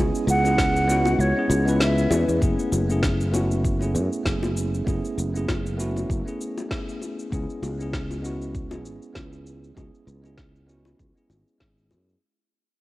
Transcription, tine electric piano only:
Already playing: G#3 B3 C#4
0.00 E4 G#4
0.43 G#3 B3 C#4 E4
0.47 G#4
0.87 G#3 B3 C#4 E4 F#4
1.35 G#3 B3 C#4 E4 G#4
1.65 G#3 B3 C#4 E4 B4
2.10 G#3 B3 C#4 E4 B4
2.40 A3 B3 C#4 E4 G#4
2.88 A3 B3 C#4 E4 G#4
3.32 A3 B3 C#4 E4 F#4
3.79 A3 B3 C#4 E4 G#4
4.23 A3 B3 C#4 E4
4.28 G#4
4.85 A3 B3 C#4 E4
4.89 G#4
5.34 A3 B3 C#4 E4 G#4
5.77 A3 B3 C#4 E4 F#4
6.25 A3 B3 C#4 E4 G#4
6.69 A3 B3 C#4 E4
6.73 G#4
7.31 G#3 B3 C#4 E4 G#4
7.78 G#3 B3 C#4 E4 G#4
8.22 G#3 B3 C#4 E4 F#4
8.69 G#3 B3 C#4 E4 G#4
9.13 G#3 B3 C#4 E4
9.17 G#4
9.75 G#3 B3 C#4 E4
9.79 G#4
10.22 G#3 B3 C#4 E4 G#4
10.66 G#3 B3 C#4 E4 F#4
11.14 G#3 B3 C#4 E4 G#4
11.58 G#3 B3 C#4 E4
11.62 G#4

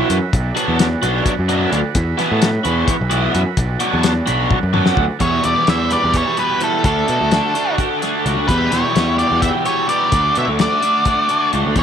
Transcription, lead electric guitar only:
5.21 C#5
5.45 D5
5.69 E5
5.93 D5
6.17 C#5
6.39 B4
6.64 A4
6.85 A4
8.48 B4
8.72 C#5
9.18 D5
9.42 E5
9.66 C#5
9.89 D5
10.39 E5
10.61 D5
11.79 C#5

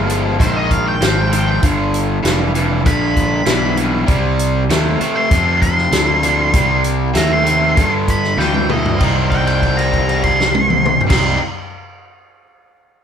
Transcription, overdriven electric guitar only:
0.07 G#2 F3
0.39 G#2 D#3
1.01 G#2 F3
1.32 G#2 F3
1.63 G2 D3
2.23 G2 E3
2.55 G2 E3
2.86 G2 D3
3.46 G2 E3
3.76 G2 E3
4.06 C3 G3
4.70 C3 A3
5.00 C3 A3
5.31 F2 C3
5.91 F2 D3
6.23 F2 D3
6.54 C3 G3
7.14 C3 A3
7.44 C3 A3
7.75 G2 D3
8.38 G2 E3
8.69 G2 E3
8.97 C3 G3 C4
9.01 D#4
11.07 C3 G3 C4
11.11 D#4

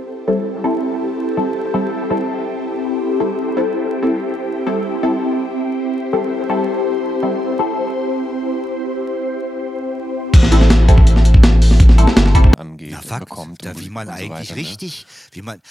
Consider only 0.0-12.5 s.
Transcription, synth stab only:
0.27 G3 C4 E4 A4
0.64 G3 C4 E4 A4
1.37 G3 C4 E4 A4
1.74 G3 C4 E4 A4
2.10 G3 C4 E4 A4
3.20 G3 C4 E4 A4
3.57 G3 C4 E4 A4
4.03 G3 C4 E4 A4
4.67 G3 C4 E4 A4
5.03 G3 C4 E4 A4
6.13 G3 C4 E4 A4
6.50 G3 C4 E4 A4
7.23 G3 C4 E4 A4
7.59 G3 C4 E4 A4
10.52 G3 C4 E4 A4
10.88 G3 C4 E4 A4
11.98 G3 C4 E4 A4
12.35 G3 C4 E4 A4

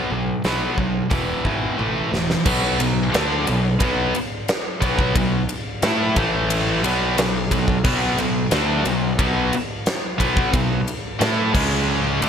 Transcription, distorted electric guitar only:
0.11 B2 F#3
0.45 B2 F#3 B3
0.77 B2 F#3
1.10 E2 B2 E3
1.44 E2 B2 E3
1.78 A2 E3 A3
2.11 A2 E3
2.45 B2 F#3 B3
2.79 B2 F#3
3.12 D3 A3 D4
3.46 B2 F#3
3.80 B2 F#3 B3
4.81 B2 F#3 B3
5.16 B2 F#3
5.83 A3 E4 A4
6.17 A2 E3 A3
6.84 B2 F#3 B3
7.18 B2 F#3
7.52 B2 F#3
7.84 B2 F#3 B3
8.19 B2 F#3
8.52 D3 A3 D4
8.85 B2 F#3
9.19 B2 F#3 B3
10.18 B2 F#3 B3
10.53 B2 F#3
11.19 A3 E4 A4
11.53 C#3 G#3 C#4
12.21 D3 A3 D4

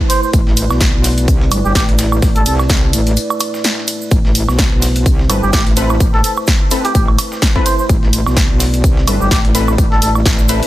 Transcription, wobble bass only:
0.34 A1
0.71 B1
0.94 B1
1.28 C2
1.52 G1
1.65 G1
1.75 A1
2.22 A1
2.46 C2
2.93 A1
4.11 A1
4.48 B1
4.72 B1
5.06 C2
5.29 G1
5.43 G1
5.53 A1
6.00 A1
6.95 A1
7.89 A1
8.27 B1
8.50 B1
8.84 C2
9.08 G1
9.21 G1
9.31 A1
9.78 A1
10.02 A1
10.26 A1

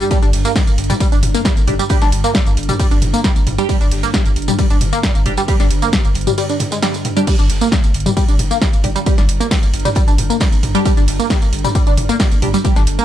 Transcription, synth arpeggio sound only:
0.00 G3
0.11 G3
0.22 D4
0.45 A#3
0.56 G3
0.90 G3
1.00 G3
1.12 D4
1.34 A#3
1.45 G3
1.79 G3
1.90 G3
2.02 D4
2.24 A#3
2.35 G3
2.69 G3
2.80 G3
2.91 D4
3.14 A#3
3.24 G3
3.58 G3
3.69 G3
3.81 D4
4.03 A#3
4.14 G3
4.48 G3
4.59 G3
4.70 D4
4.93 A#3
5.04 G3
5.38 G3
5.48 G3
5.60 D4
5.82 A#3
5.93 G3
6.27 G3
6.38 G3
6.50 D4
6.72 G#3
6.83 G3
7.17 G3
7.27 G3
7.39 D4
7.61 A#3
7.72 G3
8.06 G3
8.17 G3
8.28 D4
8.51 A#3
8.62 G3
8.96 G3
9.06 G3
9.18 D4
9.40 A#3
9.51 G3
9.85 G3
9.96 G3
10.08 D4
10.30 A#3
10.41 G3
10.75 G3
10.85 G3
10.97 D4
11.20 A#3
11.30 G3
11.64 G3
11.75 G3
11.87 D4
12.09 A#3
12.20 G3
12.54 G3
12.64 G3
12.76 D4
12.99 A#3

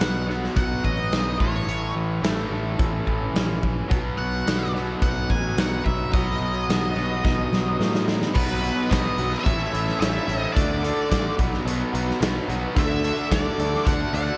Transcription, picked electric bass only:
0.00 B1
0.56 B1
0.84 A1
1.11 B1
1.40 A1
1.67 A1
1.95 A1
2.23 A1
2.51 A1
2.79 A1
3.07 A1
3.33 A#1
3.90 B1
4.18 B1
4.46 B1
5.02 B1
5.30 A1
5.56 B1
5.85 B1
6.13 B1
6.40 B1
6.68 B1
6.96 B1
7.24 B1
7.51 B1
7.80 A2
8.36 B1
8.92 B1
9.18 B1
9.46 A1
9.73 A1
10.01 A1
10.28 A1
10.56 D2
11.12 A1
11.39 B1
11.65 B1
11.94 B1
12.21 B1
12.48 B1
12.77 D2
13.31 D2
13.58 D2
13.86 D2
14.13 D2

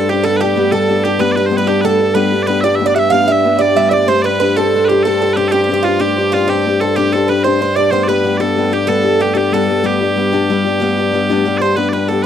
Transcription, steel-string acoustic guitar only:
0.09 D4 G4 C5
0.24 G3 B3 D4 G4
0.41 B3 D4 G4
0.56 G3 B3 D4 G4
0.72 G3 B3 D4 G4
0.88 G3 B3 D4 G4
1.03 B3 D4 G4
1.19 G3 B3 D4 G4
1.36 B3 D4 G4
1.50 G3 B3 D4 G4
1.67 G3 B3 D4 G4
1.83 G3 B3 D4 G4
1.99 B3 D4 G4
2.14 G3 B3 D4 G4
2.32 B3 D4 G4
2.47 G3 B3 D4 G4
2.64 G3 B3 D4 G4
2.79 G3 B3 D4 G4
2.95 B3 D4 G4
3.11 G3 B3 D4 G4
3.27 B3 D4 G4
3.44 G3 B3 D4 G4
3.59 G3 B3 D4 G4
3.76 G3 B3 D4 G4
3.92 B3 D4 G4
4.08 C4 D4 G4 C5
4.24 D4 G4 C5
4.41 C4 D4 G4 C5
4.57 C4 D4 G4 C5
4.73 C4 D4 G4 C5
4.90 D4 G4 C5
5.05 C4 D4 G4 C5
5.21 D4 G4 C5
5.36 C4 D4 G4 C5
5.51 C4 D4 G4 C5
5.69 C4 D4 G4 C5
5.85 D4 G4 C5
6.00 C4 D4 G4 C5
6.16 D4 G4 C5
6.33 C4 D4 G4 C5
6.47 C4 D4 G4 C5
6.66 C4 D4 G4 C5
6.81 D4 G4 C5
6.97 C4 D4 G4 C5
7.14 D4 G4 C5
7.29 C4 D4 G4 C5
7.45 C4 D4 G4 C5
7.61 C4 D4 G4 C5
7.75 D4 G4 C5
7.91 G3 B3 D4 G4
8.08 B3 D4 G4
8.24 G3 B3 D4 G4
8.40 G3 B3 D4 G4
8.56 G3 B3 D4 G4
8.72 B3 D4 G4
8.87 G3 B3 D4 G4
9.04 B3 D4 G4
9.20 G3 B3 D4 G4
9.35 G3 B3 D4 G4
9.52 G3 B3 D4 G4
9.67 B3 D4 G4
9.83 G3 B3 D4 G4
10.01 B3 D4 G4
10.16 G3 B3 D4 G4
10.32 G3 B3 D4 G4
10.50 G3 B3 D4 G4
10.65 B3 D4 G4
10.80 G3 B3 D4 G4
10.98 B3 D4 G4
11.12 G3 B3 D4 G4
11.29 G3 B3 D4 G4
11.45 G3 B3 D4 G4
11.60 B3 D4 G4
11.76 G3 B3 D4 G4
11.93 B3 D4 G4
12.09 G3 B3 D4 G4

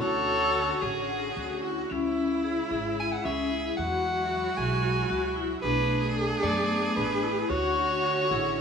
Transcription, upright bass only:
0.02 D2
0.82 A1
1.37 D2
1.91 C#2
2.71 G#1
3.25 C#2
3.78 E2
4.58 B1
5.10 C#2
5.63 B1
6.43 F#2
6.97 A1
7.50 D2
8.31 A1

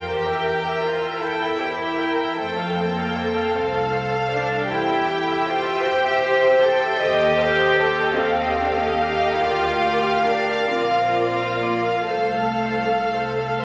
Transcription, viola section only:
Already playing: A#4
0.09 C5
0.28 E5
0.47 G5
0.66 E5
0.85 C5
1.04 E5
1.24 G5
1.43 E5
1.61 C5
1.81 E5
2.01 G5
2.20 E5
2.39 A4 C5
2.58 F5
2.78 C5
2.97 F5
3.16 C5
3.35 F5
3.55 C5
3.74 F5
3.93 C5
4.13 F5
4.32 C5
4.51 F5
4.71 C5
4.89 E5
5.09 G5
5.28 E5
5.47 C5
5.66 E5
5.85 G4 G5
6.04 E5
6.23 C5
6.42 E5
6.63 G5
6.82 E5
7.01 A4 C5
7.22 D#5
7.41 F5
7.61 D#5
7.80 C5
8.00 D#5
8.20 F5
8.40 D#5
8.58 C5
8.79 D#5
8.99 F5
9.20 D#5
9.41 A#4 D5
9.62 F5
9.83 D5
10.05 F5
10.26 D5
10.48 F5
10.70 D5
10.93 F5
11.14 D5
11.36 F5
11.59 D5
11.83 F5
12.08 A4 C5
12.34 F5
12.61 C5
12.87 F5
13.14 C5
13.40 F5

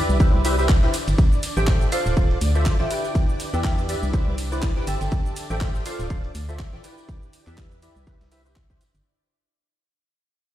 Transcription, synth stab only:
Already playing: E4 G4 B4 D5 E5
0.20 E4 G4 B4 C5 E5
0.45 E4 G4 B4 C5 E5
0.58 E4 G4 B4 C5 E5
0.83 E4 G4 B4 C5 E5
1.57 G4 A4 C5 E5 G5
1.92 F4 A4 C5 D5 F5
2.17 F4 A4 C5 D5 F5
2.55 F4 A4 C5 D5 E5
2.80 F4 A4 C5 D5 G5
2.91 E4 G4 B4 D5 G5
3.54 E4 G4 B4 D5 E5
3.89 E4 G4 B4 D5 E5
4.14 E4 G4 B4 C5 E5
4.52 E4 G4 B4 C5 D5
4.77 E4 G4 B4 C5 G5
4.87 G4 A4 C5 E5 A5
5.50 G4 A4 C5 E5 G5
5.86 F4 A4 C5 D5 F5
6.10 F4 A4 C5 D5 F5
6.49 F4 A4 C5 D5 E5
6.73 F4 A4 C5 D5 G5
6.84 E4 G4 B4 D5 G5
7.47 E4 G4 B4 D5 E5
7.82 E4 G4 B4 D5 E5
8.07 E4 G4 B4 C5 E5
8.32 E4 G4 B4 C5 E5
8.45 E4 G4 B4 C5 E5
8.70 E4 G4 B4 C5 E5

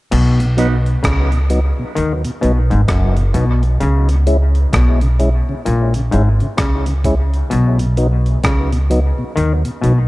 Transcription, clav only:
0.11 B2
1.03 C#3
1.95 D#3
2.41 B2
2.70 G#2
2.88 F#2
3.34 B2
3.80 C#3
4.73 B2
5.65 A#2
6.11 G#2
6.57 C#3
7.50 B2
8.44 C#3
9.36 D#3
9.81 B2

